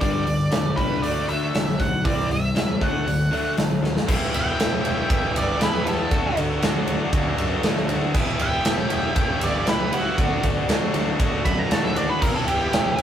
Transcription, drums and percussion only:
0.01 kick, open hi-hat
0.27 open hi-hat
0.52 snare, open hi-hat
0.78 kick, open hi-hat
1.03 open hi-hat
1.29 open hi-hat
1.55 snare, open hi-hat
1.69 snare
1.80 kick, open hi-hat
2.05 kick, open hi-hat
2.31 open hi-hat
2.56 snare, open hi-hat
2.81 kick, open hi-hat
3.08 open hi-hat
3.33 open hi-hat
3.57 snare, open hi-hat
3.84 snare
3.97 snare
4.08 kick, crash
4.34 ride
4.60 snare, ride
4.85 ride
5.10 kick, ride
5.36 ride
5.61 snare, ride
5.74 snare
5.87 ride
6.11 kick, ride
6.37 ride
6.62 snare, ride
6.88 ride
7.13 kick, ride
7.38 ride
7.63 snare, ride
7.77 snare
7.89 ride
8.14 kick, crash
8.39 ride
8.65 snare, ride
8.90 ride
9.16 kick, ride
9.41 ride
9.67 snare, ride
9.93 ride
10.18 kick, ride
10.43 kick, ride
10.69 snare, ride
10.94 snare, ride
11.20 kick, ride
11.45 kick, ride
11.71 snare, ride
11.85 snare
11.96 ride
12.22 kick, crash
12.48 ride
12.73 snare, ride
12.98 ride

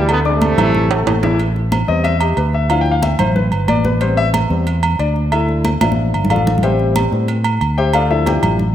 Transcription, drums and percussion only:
0.09 high conga, low agogo
0.25 high conga
0.42 high conga, low agogo
0.58 high conga, low conga, low agogo
0.75 high conga, low conga
0.91 high conga, high timbale, low agogo
1.07 high conga, high timbale, low agogo
1.23 high conga, low timbale
1.39 high conga, low agogo
1.56 high conga
1.72 high conga, low agogo
1.88 high conga
2.05 high conga, low agogo
2.21 high conga, low agogo
2.37 high conga, low agogo
2.53 high conga
2.70 high conga, low agogo
2.86 high conga
3.02 high conga, low agogo
3.19 high conga, low conga, low agogo
3.36 high conga, low conga
3.52 high conga, low agogo
3.68 high conga, low agogo
3.85 high conga
4.01 high conga, low agogo
4.18 high conga
4.34 high conga, low agogo
4.50 high conga
4.67 high conga, low agogo
4.83 high conga, low agogo
4.99 high conga, low agogo
5.16 high conga
5.32 high conga, low agogo
5.49 high conga
5.65 high conga, low agogo
5.81 high conga, low agogo
5.92 high conga
6.14 low agogo
6.25 low conga
6.30 low agogo
6.36 low conga
6.47 low conga
6.58 low conga
6.63 high conga, low agogo
6.79 high conga
6.96 high conga, low agogo
7.12 high conga
7.28 high conga, low agogo
7.44 high conga, low agogo
7.61 high conga, low agogo
7.78 high conga
7.93 high conga, low agogo
8.11 high conga
8.26 high conga, low agogo
8.43 high conga, low conga, low agogo
8.59 high conga, low conga

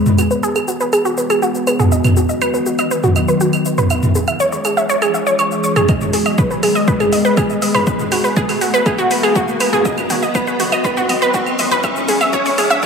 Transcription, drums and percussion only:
0.06 mid tom, shaker
0.18 claves, shaker
0.31 shaker
0.43 shaker
0.56 claves, shaker
0.68 shaker
0.80 shaker
0.93 claves, shaker
1.05 shaker
1.18 shaker
1.30 claves, shaker
1.42 shaker
1.55 shaker
1.67 claves, shaker
1.80 mid tom, shaker
1.92 shaker
2.04 mid tom, claves, shaker
2.17 shaker
2.29 shaker
2.42 claves, shaker
2.54 shaker
2.66 shaker
2.79 claves, shaker
2.91 shaker
3.03 mid tom, shaker
3.16 claves, shaker
3.28 shaker
3.41 shaker
3.53 claves, shaker
3.65 shaker
3.78 mid tom, shaker
3.90 claves, shaker
4.03 mid tom, shaker
4.15 shaker
4.28 claves, shaker
4.40 shaker
4.52 shaker
4.65 claves, shaker
4.77 shaker
4.89 shaker
5.02 claves, shaker
5.14 shaker
5.27 shaker
5.39 claves, shaker
5.51 shaker
5.64 shaker
5.76 mid tom, claves, shaker
5.89 kick, mid tom, claves, shaker
6.01 mid tom, shaker
6.13 open hi-hat, shaker
6.26 claves, shaker
6.38 kick, mid tom, shaker
6.51 shaker
6.63 open hi-hat, claves, shaker
6.75 shaker
6.88 kick, mid tom, shaker
7.00 mid tom, claves, shaker
7.12 open hi-hat, shaker
7.25 shaker
7.37 kick, mid tom, claves, shaker
7.50 shaker
7.62 open hi-hat, shaker
7.75 mid tom, claves, shaker
7.87 kick, mid tom, shaker
7.99 mid tom, shaker
8.12 open hi-hat, claves, shaker
8.24 shaker
8.36 kick, mid tom, shaker
8.49 open hi-hat, claves, shaker
8.61 open hi-hat, shaker
8.74 shaker
8.86 kick, mid tom, claves, shaker
8.98 shaker
9.11 open hi-hat, shaker
9.23 claves, shaker
9.36 kick, mid tom, shaker
9.48 shaker
9.60 open hi-hat, claves, shaker
9.73 mid tom, shaker
9.85 kick, mid tom, shaker
9.98 mid tom, claves, shaker
10.10 open hi-hat, mid tom, shaker
10.23 shaker
10.35 kick, mid tom, claves, shaker
10.47 shaker
10.60 open hi-hat, mid tom, shaker
10.72 claves, shaker
10.84 kick, mid tom, shaker
10.97 mid tom, shaker
11.09 open hi-hat, mid tom, claves, shaker
11.22 shaker
11.34 kick, mid tom, shaker
11.47 claves, shaker
11.59 open hi-hat, mid tom, shaker
11.71 mid tom, shaker
11.84 kick, mid tom, claves, shaker
11.96 mid tom, shaker
12.08 open hi-hat, mid tom, shaker
12.21 mid tom, claves, shaker
12.33 kick, mid tom, shaker
12.46 open hi-hat, mid tom, shaker
12.58 open hi-hat, mid tom, claves, shaker
12.70 mid tom, shaker
12.83 mid tom, shaker

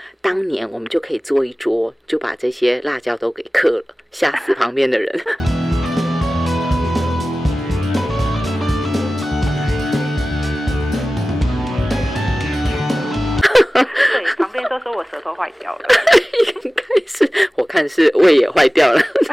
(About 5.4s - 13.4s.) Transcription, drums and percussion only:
5.46 kick, closed hi-hat, tambourine
5.62 tambourine
5.72 kick, closed hi-hat
5.86 tambourine
5.97 snare, closed hi-hat, tambourine
6.21 kick, closed hi-hat, tambourine
6.46 closed hi-hat, tambourine
6.61 tambourine
6.71 kick, closed hi-hat, tambourine
6.83 snare, tambourine
6.95 snare, closed hi-hat, tambourine
7.10 tambourine
7.20 closed hi-hat, tambourine
7.33 tambourine
7.45 kick, closed hi-hat, tambourine
7.59 tambourine
7.70 kick, closed hi-hat
7.83 tambourine
7.94 snare, closed hi-hat, tambourine
8.08 snare
8.19 kick, closed hi-hat, tambourine
8.44 closed hi-hat, tambourine
8.56 tambourine
8.68 kick, closed hi-hat, tambourine
8.82 snare, tambourine
8.94 snare, closed hi-hat, tambourine
9.06 tambourine
9.18 closed hi-hat, tambourine
9.31 tambourine
9.42 kick, closed hi-hat, tambourine
9.55 snare, tambourine
9.68 kick, closed hi-hat, tambourine
9.79 tambourine
9.92 snare, closed hi-hat, tambourine
10.05 tambourine
10.17 kick, closed hi-hat, tambourine
10.32 tambourine
10.43 closed hi-hat, tambourine
10.55 tambourine
10.67 kick, closed hi-hat, tambourine
10.80 tambourine
10.92 snare, tambourine
11.17 mid tom, tambourine
11.29 floor tom, tambourine
11.41 kick, ride
11.67 ride
11.78 kick, tambourine
11.90 snare, ride, tambourine
12.03 kick, snare, tambourine
12.16 snare, ride, tambourine
12.28 kick, tambourine
12.40 ride, tambourine
12.53 tambourine
12.65 kick, snare, ride, tambourine
12.78 tambourine
12.89 snare, ride, tambourine
13.14 ride

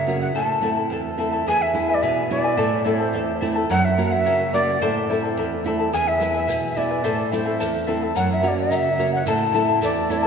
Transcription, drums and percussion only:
5.93 shaker
6.21 shaker
6.49 shaker
7.04 shaker
7.33 shaker
7.61 shaker
8.16 shaker
8.44 shaker
8.71 shaker
9.26 shaker
9.55 shaker
9.82 shaker
10.10 shaker

